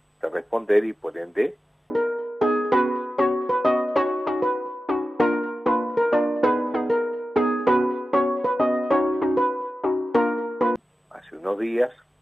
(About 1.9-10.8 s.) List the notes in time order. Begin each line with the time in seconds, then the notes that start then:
1.95 A#4
2.41 B3 D#4 G#4
2.72 B3 C#4 F#4 B4
3.18 B3 C#4 F#4 C#5
3.49 B4
3.65 B3 C#4 F#4 D#5
3.96 C#4 D#4 F#4 C#5
4.27 C#4 D#4 F#4
4.42 B4
4.89 C#4 D#4 F#4
5.19 A#3 D4 F4 A#4
5.66 A#3 D4 F4 B4
5.97 A#4
6.12 A#3 D4 F4 D5
6.43 B3 D#4 G#4 B4
6.74 B3 D#4 G#4
6.90 A#4
7.36 B3 D#4 G#4
7.67 B3 C#4 F#4 B4
8.13 B3 C#4 F#4 C#5
8.45 B4
8.60 B3 C#4 F#4 D#5
8.91 C#4 D#4 F#4 C#5
9.22 C#4 D#4 F#4
9.37 B4
9.83 C#4 D#4 F#4
10.14 A#3 D4 F4 A#4
10.61 A#3 D4 F4 B4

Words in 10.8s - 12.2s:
hace unos días